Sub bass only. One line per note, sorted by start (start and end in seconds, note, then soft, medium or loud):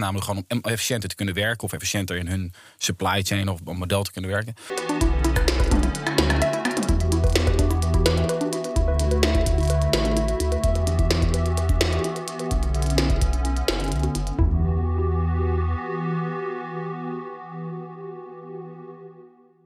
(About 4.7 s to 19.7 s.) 5.01 5.89 B1 medium
6.18 6.42 D2 medium
6.89 8.24 E2 loud
8.76 9.88 D2 loud
9.93 10.35 A1 medium
10.40 10.57 D2 medium
10.64 11.99 E2 medium
12.51 13.63 B1 loud
13.68 13.93 F#1 medium
13.92 14.08 C#2 medium
14.15 14.32 F#1 medium
14.39 15.75 E2 medium